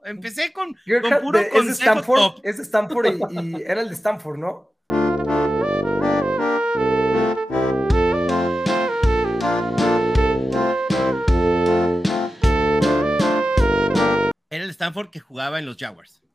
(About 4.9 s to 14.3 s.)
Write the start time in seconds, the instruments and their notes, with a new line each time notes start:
Already playing: tuba D2
4.90 accordion A3 D4 F4, trumpet F4
5.18 trumpet F4
5.27 accordion A3 D4 F4, trumpet A4
5.63 tuba G1, trumpet D5
5.83 trumpet A#4
6.00 accordion A#3 D4 G4, trumpet D5
6.22 trumpet C5
6.37 accordion A#3 D4 G4, trumpet A#4
6.75 tuba C2, trumpet A4
7.12 accordion A3 C4 F4
7.36 trumpet A4
7.50 tuba C2, accordion G3 C4 E4, trumpet G4
7.90 tuba F2, trumpet A4, kick, ride
8.13 trumpet D5
8.27 accordion A3 C4 F4, trumpet C5, ride
8.66 accordion A3 C4 F4, trumpet C5, snare, ride
8.89 trumpet A#4
9.03 tuba A#1, trumpet A4, kick, ride
9.25 trumpet G4
9.40 accordion A#3 D4 F4, trumpet F4, ride
9.72 trumpet F4
9.77 accordion A#3 D4 F4, trumpet A4, snare, ride
10.15 tuba C2, trumpet A4, kick, ride
10.52 accordion A3 C4 F4, trumpet C5, ride
10.90 tuba C2, accordion G3 C4 E4, trumpet C5, snare, ride
11.13 trumpet A#4
11.28 tuba F2, trumpet A4, kick, ride
11.66 accordion A3 C4 F4, ride
12.05 accordion A3 C4 F4, snare, ride
12.43 tuba D2, trumpet A4, kick, closed hi-hat
12.81 accordion A3 D4 F4, trumpet C5, snare, closed hi-hat
13.03 trumpet D5
13.19 accordion A3 D4 F4, trumpet C5, snare, closed hi-hat
13.57 tuba G1, trumpet A#4, kick, closed hi-hat
13.89 trumpet C5
13.95 accordion A#3 D4 G4, trumpet A#4, snare, closed hi-hat